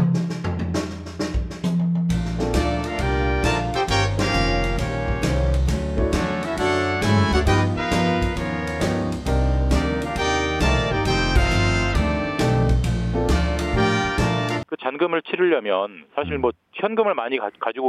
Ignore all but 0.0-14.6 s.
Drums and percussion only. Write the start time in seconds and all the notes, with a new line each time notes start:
0.14 snare
0.29 snare
0.44 floor tom
0.59 floor tom
0.74 snare, hi-hat pedal
0.90 snare
1.05 snare
1.19 snare
1.34 kick
1.50 snare
1.64 hi-hat pedal, high tom
1.79 high tom
1.95 high tom
2.09 kick, ride
2.25 snare
2.39 snare
2.54 kick, snare, hi-hat pedal, ride
2.84 ride
2.98 kick, ride
3.43 kick, snare, hi-hat pedal, ride
3.74 ride
3.88 kick, ride
4.19 snare, ride
4.33 hi-hat pedal
4.64 ride
4.78 kick, snare, ride
5.08 kick
5.22 kick, snare, hi-hat pedal, ride
5.54 ride
5.68 kick, snare, ride
5.98 kick
6.12 kick, snare, hi-hat pedal, ride
6.43 ride
6.57 kick, ride
7.01 kick, snare, hi-hat pedal, ride
7.32 ride
7.46 kick, ride
7.91 kick, snare, hi-hat pedal, ride
8.22 kick, ride
8.36 kick, ride
8.67 ride
8.81 kick, snare, hi-hat pedal, ride
9.12 ride
9.26 kick, ride
9.71 kick, snare, hi-hat pedal, ride
10.02 ride
10.15 kick, ride
10.60 kick, snare, hi-hat pedal, ride
11.05 kick, ride
11.35 kick, crash
11.50 hi-hat pedal
11.95 kick, ride
12.39 kick, snare, hi-hat pedal, ride
12.69 kick, ride
12.84 kick, ride
13.28 kick, snare, hi-hat pedal, ride
13.59 ride
13.73 kick
14.18 kick, snare, hi-hat pedal, ride
14.48 ride